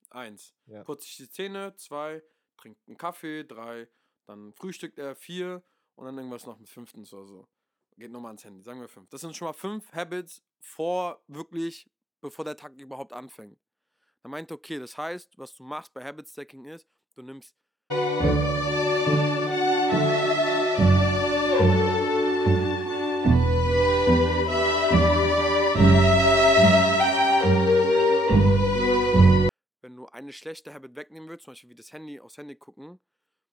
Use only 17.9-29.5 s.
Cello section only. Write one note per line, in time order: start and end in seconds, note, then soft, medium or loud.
17.90 18.11 D3 soft
18.24 18.96 D3 soft
19.09 19.81 D3 soft
19.94 20.67 D3 medium
20.79 21.50 F#2 medium
21.63 22.33 F#2 medium
22.45 23.14 F#2 medium
23.26 23.95 E2 medium
24.08 24.79 E2 medium
24.93 25.65 E2 medium
25.78 26.49 F#2 medium
26.61 27.32 F#2 medium
27.46 28.18 F#2 medium
28.30 29.05 G2 medium
29.17 29.49 F#2 medium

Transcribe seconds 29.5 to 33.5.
wenn du eine schlechte Habit wegnehmen willst, zum Beispiel wie das Handy, aufs Handy gucken,